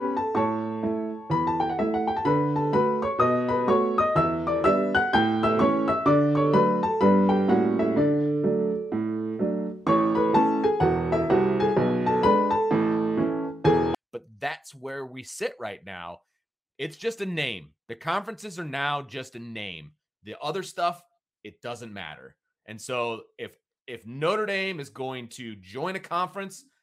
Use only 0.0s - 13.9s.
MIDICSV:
0, 0, Header, 1, 2, 480
1, 0, Start_track
1, 0, Key_signature, 2, "major"
1, 0, Tempo, 475059
1, 346, Time_signature, 4, 2, 24, 8
1, 9958, Key_signature, 3, "major"
1, 14095, End_track
2, 0, Start_track
2, 0, Title_t, "Upright piano"
2, 0, Program_c, 0, 0
2, 0, Note_on_c, 0, 59, 42
2, 0, Note_on_c, 0, 61, 44
2, 0, Note_on_c, 0, 67, 45
2, 0, Note_on_c, 0, 71, 61
2, 0, Note_on_c, 0, 83, 77
2, 137, Note_off_c, 0, 59, 0
2, 141, Note_off_c, 0, 61, 0
2, 142, Note_off_c, 0, 67, 0
2, 159, Note_off_c, 0, 71, 0
2, 169, Note_on_c, 0, 81, 61
2, 172, Note_off_c, 0, 83, 0
2, 185, Note_on_c, 0, 69, 45
2, 344, Note_off_c, 0, 69, 0
2, 348, Note_off_c, 0, 81, 0
2, 350, Note_on_c, 0, 45, 63
2, 351, Note_on_c, 0, 85, 71
2, 368, Note_on_c, 0, 81, 59
2, 373, Note_on_c, 0, 73, 56
2, 556, Control_c, 0, 64, 127
2, 757, Note_off_c, 0, 45, 0
2, 838, Control_c, 0, 64, 0
2, 841, Note_on_c, 0, 64, 44
2, 842, Note_on_c, 0, 57, 47
2, 1102, Note_off_c, 0, 64, 0
2, 1103, Note_off_c, 0, 57, 0
2, 1278, Note_off_c, 0, 81, 0
2, 1281, Note_off_c, 0, 73, 0
2, 1311, Note_off_c, 0, 85, 0
2, 1312, Note_on_c, 0, 40, 53
2, 1327, Note_on_c, 0, 83, 82
2, 1467, Note_off_c, 0, 83, 0
2, 1488, Note_on_c, 0, 81, 65
2, 1618, Note_on_c, 0, 79, 64
2, 1623, Note_off_c, 0, 81, 0
2, 1704, Note_off_c, 0, 79, 0
2, 1714, Note_on_c, 0, 78, 58
2, 1719, Note_off_c, 0, 40, 0
2, 1797, Note_off_c, 0, 78, 0
2, 1808, Note_on_c, 0, 76, 66
2, 1818, Note_on_c, 0, 57, 39
2, 1818, Note_on_c, 0, 64, 42
2, 1949, Note_off_c, 0, 76, 0
2, 1960, Note_on_c, 0, 78, 64
2, 2074, Note_off_c, 0, 57, 0
2, 2075, Note_off_c, 0, 64, 0
2, 2098, Note_on_c, 0, 79, 59
2, 2100, Note_off_c, 0, 78, 0
2, 2184, Note_off_c, 0, 79, 0
2, 2188, Note_on_c, 0, 81, 56
2, 2275, Note_off_c, 0, 81, 0
2, 2275, Note_on_c, 0, 50, 69
2, 2275, Note_on_c, 0, 83, 82
2, 2287, Note_on_c, 0, 71, 59
2, 2486, Control_c, 0, 64, 127
2, 2558, Note_off_c, 0, 71, 0
2, 2573, Note_off_c, 0, 83, 0
2, 2585, Note_on_c, 0, 81, 53
2, 2598, Note_on_c, 0, 69, 39
2, 2682, Note_off_c, 0, 50, 0
2, 2754, Note_off_c, 0, 69, 0
2, 2757, Note_on_c, 0, 57, 50
2, 2759, Note_off_c, 0, 81, 0
2, 2760, Control_c, 0, 64, 0
2, 2762, Note_on_c, 0, 83, 88
2, 2765, Note_on_c, 0, 66, 49
2, 2765, Note_on_c, 0, 71, 64
2, 3020, Note_off_c, 0, 57, 0
2, 3026, Note_off_c, 0, 66, 0
2, 3038, Note_off_c, 0, 71, 0
2, 3055, Note_on_c, 0, 85, 73
2, 3057, Note_off_c, 0, 83, 0
2, 3059, Note_on_c, 0, 73, 55
2, 3218, Note_on_c, 0, 47, 74
2, 3224, Note_off_c, 0, 73, 0
2, 3229, Note_on_c, 0, 87, 89
2, 3234, Note_off_c, 0, 85, 0
2, 3242, Note_on_c, 0, 75, 65
2, 3423, Control_c, 0, 64, 127
2, 3517, Note_off_c, 0, 75, 0
2, 3522, Note_on_c, 0, 83, 76
2, 3531, Note_off_c, 0, 87, 0
2, 3532, Note_on_c, 0, 71, 56
2, 3633, Note_off_c, 0, 47, 0
2, 3701, Note_off_c, 0, 71, 0
2, 3708, Note_off_c, 0, 83, 0
2, 3710, Note_on_c, 0, 59, 38
2, 3713, Note_on_c, 0, 57, 47
2, 3720, Note_on_c, 0, 85, 88
2, 3721, Note_on_c, 0, 66, 51
2, 3724, Control_c, 0, 64, 0
2, 3729, Note_on_c, 0, 73, 65
2, 3976, Note_off_c, 0, 59, 0
2, 3978, Note_off_c, 0, 57, 0
2, 3983, Note_off_c, 0, 66, 0
2, 4001, Note_off_c, 0, 73, 0
2, 4017, Note_off_c, 0, 85, 0
2, 4022, Note_on_c, 0, 87, 82
2, 4038, Note_on_c, 0, 75, 60
2, 4194, Note_on_c, 0, 40, 73
2, 4195, Note_off_c, 0, 75, 0
2, 4199, Note_off_c, 0, 87, 0
2, 4203, Note_on_c, 0, 88, 93
2, 4213, Note_on_c, 0, 76, 68
2, 4400, Control_c, 0, 64, 127
2, 4483, Note_off_c, 0, 76, 0
2, 4499, Note_off_c, 0, 88, 0
2, 4514, Note_on_c, 0, 86, 72
2, 4520, Note_on_c, 0, 74, 59
2, 4603, Note_off_c, 0, 40, 0
2, 4677, Note_off_c, 0, 74, 0
2, 4685, Note_off_c, 0, 86, 0
2, 4688, Note_on_c, 0, 88, 103
2, 4689, Control_c, 0, 64, 0
2, 4691, Note_on_c, 0, 55, 52
2, 4693, Note_on_c, 0, 59, 50
2, 4698, Note_on_c, 0, 62, 62
2, 4700, Note_on_c, 0, 76, 84
2, 4951, Note_off_c, 0, 55, 0
2, 4952, Note_off_c, 0, 59, 0
2, 4957, Note_off_c, 0, 62, 0
2, 4968, Note_off_c, 0, 76, 0
2, 4982, Note_off_c, 0, 88, 0
2, 4996, Note_on_c, 0, 90, 97
2, 5004, Note_on_c, 0, 78, 72
2, 5159, Note_off_c, 0, 78, 0
2, 5167, Note_off_c, 0, 90, 0
2, 5186, Note_on_c, 0, 91, 102
2, 5190, Note_on_c, 0, 45, 82
2, 5198, Note_on_c, 0, 79, 81
2, 5350, Control_c, 0, 64, 127
2, 5458, Note_off_c, 0, 79, 0
2, 5471, Note_off_c, 0, 91, 0
2, 5488, Note_on_c, 0, 88, 94
2, 5497, Note_on_c, 0, 76, 72
2, 5584, Note_off_c, 0, 45, 0
2, 5646, Note_off_c, 0, 76, 0
2, 5650, Note_on_c, 0, 85, 92
2, 5651, Control_c, 0, 64, 0
2, 5653, Note_off_c, 0, 88, 0
2, 5655, Note_on_c, 0, 52, 53
2, 5662, Note_on_c, 0, 57, 43
2, 5663, Note_on_c, 0, 61, 60
2, 5668, Note_on_c, 0, 73, 72
2, 5915, Note_off_c, 0, 52, 0
2, 5919, Note_off_c, 0, 57, 0
2, 5920, Note_off_c, 0, 61, 0
2, 5932, Note_off_c, 0, 73, 0
2, 5939, Note_on_c, 0, 88, 83
2, 5943, Note_off_c, 0, 85, 0
2, 5951, Note_on_c, 0, 76, 65
2, 6113, Note_off_c, 0, 76, 0
2, 6119, Note_off_c, 0, 88, 0
2, 6119, Note_on_c, 0, 50, 80
2, 6122, Note_on_c, 0, 86, 90
2, 6135, Note_on_c, 0, 74, 69
2, 6332, Control_c, 0, 64, 127
2, 6406, Note_off_c, 0, 74, 0
2, 6415, Note_on_c, 0, 85, 68
2, 6419, Note_off_c, 0, 86, 0
2, 6431, Note_on_c, 0, 73, 62
2, 6527, Note_off_c, 0, 50, 0
2, 6593, Note_off_c, 0, 73, 0
2, 6596, Note_on_c, 0, 54, 57
2, 6597, Note_off_c, 0, 85, 0
2, 6599, Note_on_c, 0, 57, 52
2, 6601, Note_on_c, 0, 62, 52
2, 6602, Note_on_c, 0, 83, 98
2, 6610, Note_on_c, 0, 71, 71
2, 6613, Control_c, 0, 64, 0
2, 6861, Note_off_c, 0, 54, 0
2, 6863, Note_off_c, 0, 57, 0
2, 6865, Note_off_c, 0, 62, 0
2, 6883, Note_off_c, 0, 71, 0
2, 6900, Note_off_c, 0, 83, 0
2, 6902, Note_on_c, 0, 81, 77
2, 6923, Note_on_c, 0, 69, 61
2, 7080, Note_off_c, 0, 69, 0
2, 7080, Note_on_c, 0, 55, 42
2, 7081, Note_off_c, 0, 81, 0
2, 7082, Note_on_c, 0, 83, 91
2, 7086, Note_on_c, 0, 59, 46
2, 7088, Note_on_c, 0, 43, 67
2, 7094, Note_on_c, 0, 71, 60
2, 7096, Note_on_c, 0, 62, 44
2, 7290, Control_c, 0, 64, 127
2, 7344, Note_off_c, 0, 55, 0
2, 7348, Note_off_c, 0, 59, 0
2, 7355, Note_off_c, 0, 62, 0
2, 7366, Note_off_c, 0, 71, 0
2, 7367, Note_on_c, 0, 79, 70
2, 7368, Note_on_c, 0, 67, 59
2, 7380, Note_off_c, 0, 83, 0
2, 7492, Note_off_c, 0, 43, 0
2, 7541, Note_off_c, 0, 67, 0
2, 7553, Note_off_c, 0, 79, 0
2, 7559, Note_on_c, 0, 58, 40
2, 7560, Note_on_c, 0, 55, 39
2, 7562, Note_on_c, 0, 45, 67
2, 7563, Note_on_c, 0, 61, 43
2, 7569, Control_c, 0, 64, 0
2, 7569, Note_on_c, 0, 78, 74
2, 7574, Note_on_c, 0, 66, 61
2, 7756, Control_c, 0, 64, 127
2, 7823, Note_off_c, 0, 58, 0
2, 7824, Note_off_c, 0, 55, 0
2, 7826, Note_off_c, 0, 61, 0
2, 7845, Note_off_c, 0, 66, 0
2, 7864, Note_off_c, 0, 78, 0
2, 7872, Note_on_c, 0, 76, 64
2, 7880, Note_on_c, 0, 64, 47
2, 7969, Note_off_c, 0, 45, 0
2, 8038, Note_off_c, 0, 64, 0
2, 8042, Note_on_c, 0, 50, 59
2, 8046, Note_off_c, 0, 76, 0
2, 8049, Control_c, 0, 64, 0
2, 8051, Note_on_c, 0, 74, 62
2, 8062, Note_on_c, 0, 62, 46
2, 8062, Note_on_c, 0, 69, 48
2, 8249, Control_c, 0, 64, 127
2, 8449, Note_off_c, 0, 50, 0
2, 8513, Note_off_c, 0, 62, 0
2, 8521, Note_on_c, 0, 54, 41
2, 8528, Note_on_c, 0, 62, 42
2, 8530, Note_on_c, 0, 57, 40
2, 8534, Control_c, 0, 64, 0
2, 8785, Note_off_c, 0, 54, 0
2, 8789, Note_off_c, 0, 62, 0
2, 8791, Note_off_c, 0, 57, 0
2, 9011, Note_on_c, 0, 45, 58
2, 9414, Note_off_c, 0, 45, 0
2, 9449, Note_off_c, 0, 69, 0
2, 9485, Note_off_c, 0, 74, 0
2, 9488, Note_on_c, 0, 57, 36
2, 9490, Note_on_c, 0, 54, 40
2, 9499, Note_on_c, 0, 62, 43
2, 9749, Note_off_c, 0, 57, 0
2, 9750, Note_off_c, 0, 54, 0
2, 9757, Note_off_c, 0, 62, 0
2, 9970, Note_on_c, 0, 33, 66
2, 9970, Note_on_c, 0, 45, 68
2, 9971, Note_on_c, 0, 85, 91
2, 9988, Note_on_c, 0, 73, 72
2, 10186, Control_c, 0, 64, 127
2, 10252, Note_off_c, 0, 73, 0
2, 10258, Note_on_c, 0, 83, 72
2, 10263, Note_off_c, 0, 85, 0
2, 10271, Note_on_c, 0, 71, 55
2, 10372, Note_off_c, 0, 33, 0
2, 10372, Note_off_c, 0, 45, 0
2, 10432, Note_off_c, 0, 71, 0
2, 10438, Note_off_c, 0, 83, 0
2, 10441, Note_on_c, 0, 52, 47
2, 10447, Control_c, 0, 64, 0
2, 10447, Note_on_c, 0, 57, 50
2, 10451, Note_on_c, 0, 81, 100
2, 10456, Note_on_c, 0, 61, 51
2, 10461, Note_on_c, 0, 69, 77
2, 10703, Note_off_c, 0, 52, 0
2, 10708, Note_off_c, 0, 57, 0
2, 10714, Note_off_c, 0, 61, 0
2, 10728, Note_off_c, 0, 69, 0
2, 10743, Note_off_c, 0, 81, 0
2, 10745, Note_on_c, 0, 80, 74
2, 10751, Note_on_c, 0, 68, 56
2, 10912, Note_off_c, 0, 68, 0
2, 10912, Note_on_c, 0, 78, 89
2, 10914, Note_on_c, 0, 40, 65
2, 10918, Note_on_c, 0, 28, 67
2, 10921, Note_off_c, 0, 80, 0
2, 10933, Note_on_c, 0, 66, 59
2, 11203, Note_off_c, 0, 66, 0
2, 11213, Note_off_c, 0, 78, 0
2, 11237, Note_on_c, 0, 76, 80
2, 11242, Note_on_c, 0, 64, 57
2, 11322, Note_off_c, 0, 40, 0
2, 11325, Note_off_c, 0, 28, 0
2, 11397, Note_off_c, 0, 64, 0
2, 11406, Note_off_c, 0, 76, 0
2, 11414, Note_on_c, 0, 48, 65
2, 11416, Note_on_c, 0, 36, 67
2, 11417, Note_on_c, 0, 78, 79
2, 11427, Note_on_c, 0, 66, 65
2, 11690, Note_off_c, 0, 66, 0
2, 11704, Note_off_c, 0, 78, 0
2, 11722, Note_on_c, 0, 80, 82
2, 11747, Note_on_c, 0, 68, 55
2, 11790, Note_off_c, 0, 48, 0
2, 11791, Note_off_c, 0, 36, 0
2, 11890, Note_on_c, 0, 35, 64
2, 11892, Note_on_c, 0, 47, 74
2, 12102, Control_c, 0, 64, 127
2, 12168, Note_off_c, 0, 68, 0
2, 12187, Note_off_c, 0, 80, 0
2, 12190, Note_on_c, 0, 81, 79
2, 12193, Note_on_c, 0, 69, 52
2, 12290, Note_off_c, 0, 35, 0
2, 12292, Note_off_c, 0, 47, 0
2, 12351, Note_off_c, 0, 69, 0
2, 12360, Note_on_c, 0, 83, 111
2, 12361, Note_off_c, 0, 81, 0
2, 12363, Control_c, 0, 64, 0
2, 12363, Note_on_c, 0, 56, 53
2, 12366, Note_on_c, 0, 62, 57
2, 12371, Note_on_c, 0, 71, 74
2, 12624, Note_off_c, 0, 56, 0
2, 12626, Note_off_c, 0, 62, 0
2, 12635, Note_on_c, 0, 81, 77
2, 12640, Note_off_c, 0, 71, 0
2, 12655, Note_off_c, 0, 83, 0
2, 12655, Note_on_c, 0, 69, 61
2, 12840, Note_on_c, 0, 33, 68
2, 12840, Note_on_c, 0, 45, 81
2, 13005, Control_c, 0, 64, 127
2, 13244, Note_off_c, 0, 33, 0
2, 13244, Note_off_c, 0, 45, 0
2, 13308, Note_on_c, 0, 61, 50
2, 13310, Note_on_c, 0, 52, 54
2, 13321, Note_on_c, 0, 64, 50
2, 13326, Control_c, 0, 64, 0
2, 13571, Note_off_c, 0, 69, 0
2, 13572, Note_off_c, 0, 61, 0
2, 13574, Note_off_c, 0, 52, 0
2, 13581, Note_off_c, 0, 64, 0
2, 13601, Note_off_c, 0, 81, 0
2, 13786, Note_on_c, 0, 40, 85
2, 13787, Note_on_c, 0, 28, 71
2, 13791, Note_on_c, 0, 80, 93
2, 13806, Note_on_c, 0, 68, 76
2, 14007, Control_c, 0, 64, 127
2, 14076, Note_off_c, 0, 68, 0
2, 14089, Note_off_c, 0, 80, 0
2, 14095, Note_off_c, 0, 28, 0
2, 14095, Note_off_c, 0, 40, 0
2, 14095, End_track
0, 0, End_of_file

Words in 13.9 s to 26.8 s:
but that's where we sit right now. It's just a name. The conferences are now just a name. The other stuff, it doesn't matter. And so if if Notre Dame is going to join a conference,